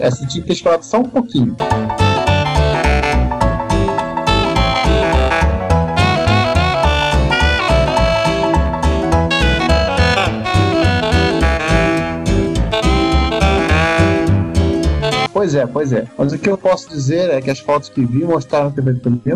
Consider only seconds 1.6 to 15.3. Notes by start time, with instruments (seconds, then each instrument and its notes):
Already playing: tenor saxophone A3
1.61 steel-string acoustic guitar C4, upright piano D5 F#5 A5, muted upright bass stroke
1.70 steel-string acoustic guitar A2, upright bass A2, upright piano D5 F#5 A5
1.89 upright piano D5 F#5 A5, muted upright bass stroke
1.98 upright bass G2, steel-string acoustic guitar D3 A3 C4 F#4, tenor saxophone A4, upright piano D5 A5
2.16 steel-string acoustic guitar C4 F#4, tenor saxophone E4, upright piano D5 F#5 A5, muted upright bass stroke
2.26 upright bass F#2, steel-string acoustic guitar D3, tenor saxophone D4, upright piano D5 F#5 A5
2.45 tenor saxophone C4, upright piano D5 F#5 A5, muted upright bass stroke
2.55 upright bass D2, steel-string acoustic guitar D3 A3 C4 F#4, tenor saxophone A3, upright piano D5 F#5 A5
2.73 tenor saxophone E3, steel-string acoustic guitar C4 F#4, upright piano D5 F#5 A5
2.83 upright bass C2, steel-string acoustic guitar C3, tenor saxophone D3, upright piano D5 F#5 A5
3.02 tenor saxophone D3, upright piano D5 F#5 A5
3.12 upright bass B1, steel-string acoustic guitar B2, upright piano D5 F#5 A5
3.31 upright piano D5 F#5 A5, muted upright bass stroke
3.41 upright bass A1, steel-string acoustic guitar A2, upright piano C#5 E5 A5
3.60 upright piano C#5 E5 A5, muted upright bass stroke
3.70 upright bass G1, steel-string acoustic guitar E3 G3 C#4 E4, upright piano C#5 E5 A5
3.87 steel-string acoustic guitar C#4 E4, upright piano C#5 E5 A5, muted upright bass stroke
3.98 upright bass E1, steel-string acoustic guitar E2, upright piano C#5 E5 A5
4.17 upright piano C#5 E5 A5, muted upright bass stroke
4.27 upright bass G1, steel-string acoustic guitar E3 G3 C#4 E4, tenor saxophone A4, upright piano C#5 E5 A5
4.44 steel-string acoustic guitar C#4 E4, tenor saxophone E4, upright piano C#5 E5 A5
4.55 upright bass A1, steel-string acoustic guitar A2, tenor saxophone C4, upright piano C#5 E5 A5
4.74 tenor saxophone C4, upright piano C#5 E5 A5
4.84 upright bass B1, steel-string acoustic guitar E3 G3 C#4 E4, tenor saxophone A3, upright piano C#5 E5 A5
5.02 tenor saxophone E3, steel-string acoustic guitar C#4 E4, upright piano C#5 E5 A5
5.12 upright bass C#2, steel-string acoustic guitar G2, tenor saxophone C3, upright piano C#5 E5 A5
5.30 tenor saxophone E3, upright piano C#5 E5 A5
5.41 upright bass D2, steel-string acoustic guitar F#2, upright piano C#5 E5 A5
5.60 upright piano C#5 E5 F#5, muted upright bass stroke
5.69 upright bass E2, steel-string acoustic guitar E2, upright piano B4 E5 G#5
5.88 upright piano B4 E5 G#5, muted upright bass stroke
5.97 upright bass F#2, steel-string acoustic guitar D3 G#3 B3 E4, tenor saxophone F#4, upright piano E5 G#5
6.16 steel-string acoustic guitar B3 E4, tenor saxophone E4, upright piano B4 E5 F#5, muted upright bass stroke
6.26 upright bass G#2, steel-string acoustic guitar B2, tenor saxophone F#4, upright piano B4 E5 G#5
6.45 tenor saxophone E4, upright piano B4 E5 G#5, muted upright bass stroke
6.54 upright bass E2, steel-string acoustic guitar C#3, tenor saxophone F#4, upright piano B4 E5 G#5
6.73 tenor saxophone E4, upright piano B4 E5 G#5
6.83 upright bass D2, steel-string acoustic guitar D3, tenor saxophone D4, upright piano D5 F#5 A5
7.02 upright piano D5 F#5 A5
7.11 upright bass C2, steel-string acoustic guitar D3 A3 C4 F#4, upright piano D5 F#5 A5
7.30 steel-string acoustic guitar C4 F#4, tenor saxophone B4, upright piano D5 F#5 A5
7.40 upright bass D2, steel-string acoustic guitar A2, upright piano D5 F#5 A5
7.59 tenor saxophone F#4, upright piano D5 F#5 C6
7.68 upright bass B1, steel-string acoustic guitar D3 A3 C4 F#4, tenor saxophone E4, upright piano D5 F#5 A5
7.86 steel-string acoustic guitar C4 F#4, tenor saxophone E4, upright piano D5 F#5 A5
7.97 upright bass A1, steel-string acoustic guitar A2, upright piano C#5 E5 A5
8.15 upright piano C#5 E5 A5, muted upright bass stroke
8.25 upright bass B1, steel-string acoustic guitar E3 G3 C#4 E4, upright piano C#5 E5 A5
8.43 steel-string acoustic guitar C#4 E4, upright piano C#5 E5 A5
8.53 upright bass C#2, steel-string acoustic guitar E2, upright piano C#5 E5 A5
8.73 upright piano C#5 E5 A5, muted upright bass stroke
8.82 upright bass D2, steel-string acoustic guitar E3 G3 C#4 E4, upright piano C#5 E5 A5
9.02 steel-string acoustic guitar C#4 E4, upright piano C#5 E5 F#5, muted upright bass stroke
9.12 upright bass E2, steel-string acoustic guitar E2, upright piano B4 E5 G#5
9.30 upright piano B4 E5 G#5, tenor saxophone C#5
9.40 upright bass B1, steel-string acoustic guitar D3 G#3 B3 E4, upright piano B4 E5 G#5, tenor saxophone B4
9.58 steel-string acoustic guitar B3 E4, tenor saxophone F#4, upright piano B4 E5 G#5, muted upright bass stroke
9.68 upright bass D2, steel-string acoustic guitar F#2, tenor saxophone E4, upright piano B4 E5 G#5
9.87 tenor saxophone C#4, upright piano B4 E5 F#5, muted upright bass stroke
9.97 upright bass E2, steel-string acoustic guitar G#2, tenor saxophone B3, upright piano B4 E5 G#5
10.16 tenor saxophone G3, upright piano B4 E5 G#5
10.25 steel-string acoustic guitar A2, upright bass A2
10.44 tenor saxophone F#4, muted upright bass stroke
10.54 upright bass G2, steel-string acoustic guitar E3 G3 C#4 E4
10.73 steel-string acoustic guitar C#4 E4, tenor saxophone E4, muted upright bass stroke
10.82 steel-string acoustic guitar E2, upright bass F#2, tenor saxophone B3
11.02 tenor saxophone A3, muted upright bass stroke
11.11 upright bass E2, steel-string acoustic guitar E3 G3 C#4 E4, tenor saxophone B3
11.30 tenor saxophone A3, steel-string acoustic guitar C#4 E4, muted upright bass stroke
11.41 upright bass C#2, steel-string acoustic guitar A2, tenor saxophone E3
11.59 tenor saxophone E3, muted upright bass stroke
11.68 upright bass A1, steel-string acoustic guitar E3 G3 C#4 E4
11.86 steel-string acoustic guitar C#4 E4, muted upright bass stroke
11.97 upright bass F#1, steel-string acoustic guitar E2
12.17 muted upright bass stroke
12.26 upright bass G1, steel-string acoustic guitar E3 G3 C#4 E4
12.44 steel-string acoustic guitar C#4 E4, muted upright bass stroke
12.55 upright bass A1, steel-string acoustic guitar A2
12.72 tenor saxophone A3
12.82 upright bass B1, steel-string acoustic guitar E3 G3 C#4 E4, tenor saxophone C4
13.01 steel-string acoustic guitar C#4 E4
13.12 upright bass C#2, steel-string acoustic guitar E2
13.31 tenor saxophone A3, muted upright bass stroke
13.40 upright bass D2, steel-string acoustic guitar E3 G3 C#4 E4, tenor saxophone G3
13.58 tenor saxophone E3, steel-string acoustic guitar C#4 E4, muted upright bass stroke
13.68 upright bass E2, steel-string acoustic guitar A2, tenor saxophone E3
13.98 upright bass F#2, steel-string acoustic guitar E3 G3 C#4 E4
14.16 steel-string acoustic guitar C#4 E4, muted upright bass stroke
14.27 steel-string acoustic guitar E2, upright bass G2
14.46 muted upright bass stroke
14.55 upright bass E2, steel-string acoustic guitar E3 G3 C#4 E4
14.73 steel-string acoustic guitar C#4 E4, muted upright bass stroke
14.83 upright bass D2, steel-string acoustic guitar D3
15.02 tenor saxophone A3, muted upright bass stroke
15.11 upright bass A2, steel-string acoustic guitar D3 A3 C4 F#4, tenor saxophone C4